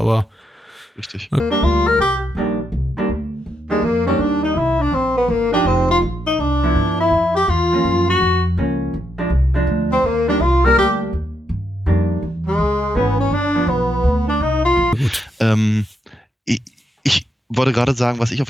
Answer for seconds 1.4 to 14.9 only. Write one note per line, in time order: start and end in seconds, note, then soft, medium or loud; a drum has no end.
1.40 1.61 D#2 medium
1.40 1.50 A#3 medium
1.50 1.97 G3 medium
1.50 1.97 A#3 medium
1.50 1.66 D4 medium
1.50 1.97 D4 medium
1.50 1.65 D4 medium
1.62 1.98 D2 medium
1.62 1.89 F4 medium
1.87 2.00 A#4 medium
1.87 1.99 A#4 medium
1.98 2.34 C2 medium
1.98 2.22 G4 medium
1.98 2.15 G4 medium
2.35 2.71 A#1 medium
2.35 2.58 D#3 medium
2.35 2.58 G3 medium
2.35 2.58 A#3 medium
2.35 2.59 D4 medium
2.72 2.94 C2 medium
2.97 3.08 D#3 medium
2.97 3.09 G3 medium
2.97 3.09 A#3 medium
2.97 3.09 D4 medium
2.97 muted upright bass stroke soft
3.09 3.45 D2 medium
3.46 3.81 D#2 medium
3.69 3.81 D#3 medium
3.69 3.81 G3 medium
3.69 3.84 G#3 medium
3.69 3.86 G#3 medium
3.69 3.81 A#3 medium
3.69 3.82 D4 medium
3.82 4.17 F2 medium
3.82 4.05 A#3 medium
3.82 4.07 A#3 medium
4.06 4.53 D#3 medium
4.06 4.53 G3 medium
4.06 4.53 A#3 medium
4.06 4.19 C#4 medium
4.06 4.23 C#4 medium
4.06 4.54 D4 medium
4.18 4.54 D#2 medium
4.18 4.42 D4 medium
4.18 4.44 D4 medium
4.43 4.56 D#4 medium
4.43 4.60 D#4 medium
4.54 4.91 C2 medium
4.54 4.81 E4 medium
4.58 4.83 E4 medium
4.79 4.93 D4 medium
4.79 4.96 D4 medium
4.92 5.27 A#1 medium
4.92 5.16 C4 medium
4.92 5.17 C4 medium
5.17 5.30 B3 medium
5.17 5.32 B3 medium
5.28 5.64 G1 medium
5.28 5.51 A#3 medium
5.28 5.53 A#3 medium
5.52 5.99 F3 medium
5.52 5.99 G#3 medium
5.52 5.67 D4 medium
5.52 5.69 D4 medium
5.52 6.00 D#4 medium
5.52 6.00 G4 medium
5.65 6.00 F1 medium
5.65 5.89 C4 medium
5.65 5.90 C4 medium
5.90 6.01 F4 medium
5.90 5.98 F4 medium
6.02 6.37 A#1 medium
6.26 6.41 D#4 medium
6.39 6.74 C2 medium
6.39 6.99 D4 medium
6.63 7.09 F3 medium
6.63 7.10 B3 medium
6.63 7.10 E4 medium
6.75 7.10 G2 medium
7.00 7.33 E4 medium
7.11 7.47 F2 medium
7.35 7.49 G4 medium
7.35 7.51 G4 medium
7.48 7.83 E2 medium
7.48 8.07 F4 medium
7.48 8.09 F4 medium
7.72 8.19 F3 medium
7.72 8.19 A#3 medium
7.72 8.19 C#4 medium
7.84 8.20 F#2 medium
8.08 8.42 F#4 medium
8.08 8.43 F#4 medium
8.21 8.56 F2 medium
8.57 8.93 C#2 medium
8.57 8.94 F3 soft
8.57 8.94 A#3 medium
8.57 8.95 C#4 medium
8.94 9.29 A#1 medium
9.18 9.29 F3 medium
9.18 9.29 G#3 medium
9.18 9.30 D4 medium
9.30 9.66 C2 medium
9.54 10.01 F3 medium
9.54 10.01 G#3 medium
9.54 10.02 D4 medium
9.67 10.02 D2 medium
9.91 10.06 C4 medium
9.91 10.08 C4 medium
10.03 10.39 D#2 medium
10.03 10.27 A#3 medium
10.03 10.29 A#3 medium
10.28 10.39 D#3 medium
10.28 10.39 G3 medium
10.28 10.39 A#3 medium
10.28 10.42 D4 medium
10.28 10.39 D4 medium
10.28 10.43 D4 medium
10.40 10.75 C2 medium
10.40 10.66 F4 medium
10.40 10.67 F4 medium
10.65 11.11 G3 medium
10.65 11.11 A#3 medium
10.65 11.11 D4 medium
10.65 10.77 A#4 medium
10.65 10.77 A#4 loud
10.75 11.11 D2 medium
10.75 10.92 G4 medium
10.75 11.00 G4 medium
11.13 11.48 D#2 medium
11.49 11.85 G2 medium
11.86 12.21 F2 medium
11.86 12.23 D#3 soft
11.86 12.23 G3 soft
11.86 12.23 A#3 soft
11.86 12.23 D4 soft
12.22 12.58 E2 medium
12.46 12.96 G#3 medium
12.46 12.98 G#3 medium
12.58 12.94 C#2 medium
12.94 13.30 G#1 medium
12.94 13.32 E3 soft
12.94 13.18 B3 medium
12.94 13.20 B3 medium
12.94 13.32 B3 soft
12.94 13.32 C#4 soft
12.94 13.33 G#4 medium
13.18 13.32 C#4 medium
13.18 13.35 C#4 medium
13.31 13.66 G1 medium
13.31 13.70 D4 medium
13.31 13.71 D4 medium
13.55 14.02 F3 medium
13.55 14.02 B3 medium
13.67 14.03 B1 medium
13.67 14.27 B3 medium
13.67 14.29 B3 medium
14.04 14.39 D2 medium
14.27 14.43 D4 medium
14.27 14.44 D4 medium
14.40 14.76 C2 medium
14.40 14.64 D#4 medium
14.65 14.93 F4 medium
14.77 14.93 A#1 medium